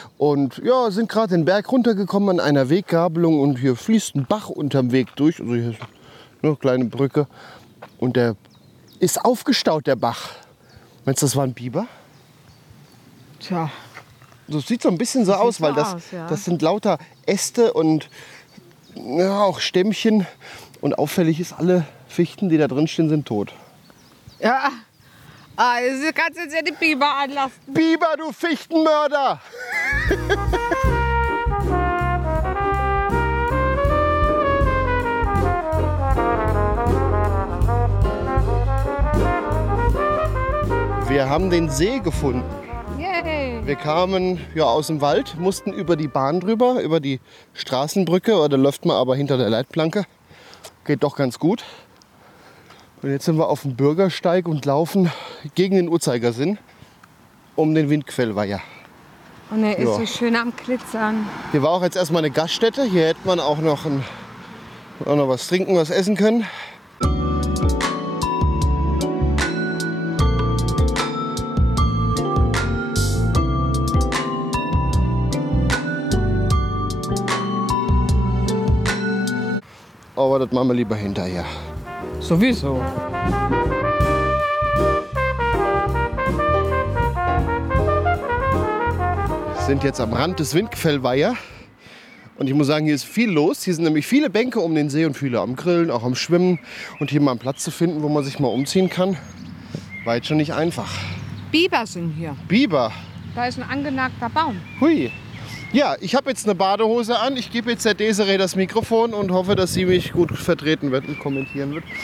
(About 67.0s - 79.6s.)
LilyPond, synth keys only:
\new Staff \with { instrumentName = "Synth keys" } { \time 4/4 \key c \lydian \tempo 4 = 76 <e cis' d' fis'>8 r16 <e cis' d' a'>4~ <e cis' d' a'>16 r8 <e cis' d' fis'>4 r8 | <d bes c' a'>8 r16 <d bes c' a'>4~ <d bes c' a'>16 r8 <d bes c' f' g'>4 r8 | <d b c' e'>8 r16 <d b c' g'>4~ <d b c' g'>16 r8 <d b c' d'>4 <bes, b, g a fis'>8~ | <bes, b, g a fis'>8 r16 <b, g a g'>4~ <b, g a g'>16 r8 <b, g a a'>4 r8 | }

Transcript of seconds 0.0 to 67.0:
und ja, sind gerade den Berg runtergekommen an einer Weggabelung und hier fließt ein Bach unterm Weg durch, also hier ist eine kleine Brücke und der ist aufgestaut, der Bach. Meinst du, das war ein Biber? Tja, Das sieht so ein bisschen so aus, so weil das, aus, ja. das sind lauter Äste und ja, auch Stämmchen. Und auffällig ist, alle Fichten, die da drin stehen, sind tot. Ja. Ah, du kannst jetzt ja die Biber anlassen. Biber, du Fichtenmörder! Wir haben den See gefunden. Yay. Wir kamen ja aus dem Wald, mussten über die Bahn drüber, über die Straßenbrücke. Da läuft man aber hinter der Leitplanke. Geht doch ganz gut. Und jetzt sind wir auf dem Bürgersteig und laufen gegen den Uhrzeigersinn um den Windquellweiher. Und er ist Ja. so schön am Glitzern. Hier war auch jetzt erstmal eine Gaststätte. Hier hätte man auch noch, ein, auch noch was trinken, was essen können.